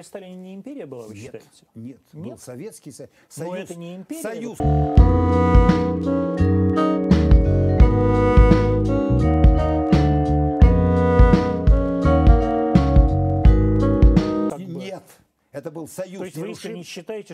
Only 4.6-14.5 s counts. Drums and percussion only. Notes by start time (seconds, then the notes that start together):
4.60 open hi-hat
4.97 kick, closed hi-hat
5.32 closed hi-hat
5.55 kick
5.68 snare, closed hi-hat
6.03 closed hi-hat
6.37 closed hi-hat
6.77 closed hi-hat
7.11 snare, closed hi-hat
7.31 kick
7.43 open hi-hat
7.80 kick, closed hi-hat
8.14 closed hi-hat
8.37 kick
8.51 snare, closed hi-hat
8.85 closed hi-hat
9.19 closed hi-hat
9.44 kick
9.59 closed hi-hat
9.92 snare, closed hi-hat
10.25 closed hi-hat
10.62 kick, closed hi-hat
10.96 closed hi-hat
11.19 kick
11.33 snare, closed hi-hat
11.67 kick, closed hi-hat
12.01 closed hi-hat
12.27 kick
12.42 closed hi-hat
12.75 snare, closed hi-hat
12.96 kick
13.08 closed hi-hat
13.45 kick, closed hi-hat
13.80 closed hi-hat
14.02 kick
14.16 snare, closed hi-hat